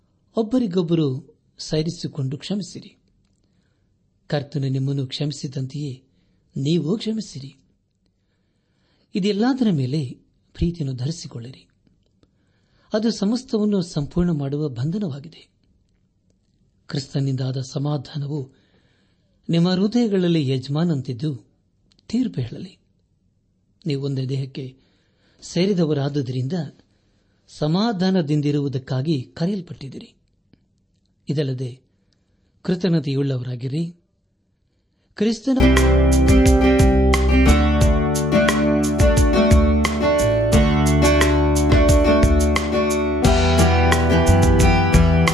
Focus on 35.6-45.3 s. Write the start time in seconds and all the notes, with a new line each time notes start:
Already playing: C2
35.60 C3 E3 G3 C4 G4
35.77 cross-stick, shaker
36.12 shaker
36.26 G3 C4 G4, kick, shaker
36.46 kick, shaker
36.61 G3 C4 G4
36.79 C2, kick, shaker
37.14 cross-stick, shaker
37.28 G3 C4 G4
37.45 D2 D3 A3 D4 F#4, shaker
37.81 kick, shaker
38.15 shaker
38.32 D3 A3 D4 F#4
38.49 cross-stick, shaker
38.84 shaker
38.98 A3 D4 F#4, kick, shaker
39.17 kick, shaker
39.33 A3 D4 F#4
39.51 D2, kick, shaker
39.85 cross-stick, shaker
40.00 A3 D4 F#4
40.19 A1, shaker
40.52 D2 D3 A3 D4 F#4, kick, shaker
40.86 shaker
41.02 D3 A3 D4 F#4, shaker
41.21 cross-stick, shaker
41.56 shaker
41.69 A3 D4 F#4, kick, cross-stick
41.89 kick, shaker
42.04 A3 D4 F#4
42.23 D2, kick, shaker
42.40 shaker
42.56 cross-stick, shaker
42.72 A3 D4 F#4
42.90 shaker
43.22 E2 E3 G3 B3 E4 G4 B4, kick, crash, shaker
43.27 E5
43.57 E2 B2 E3 G3 B3 G4, shaker
43.92 cross-stick, shaker
44.10 E2 B2 E3 B3 G4
44.27 F#2, shaker
44.42 kick, shaker
44.59 E3 B3 G4, kick, shaker
44.92 E2 E3 G3 B3 G4, kick, shaker
45.27 E2, cross-stick, shaker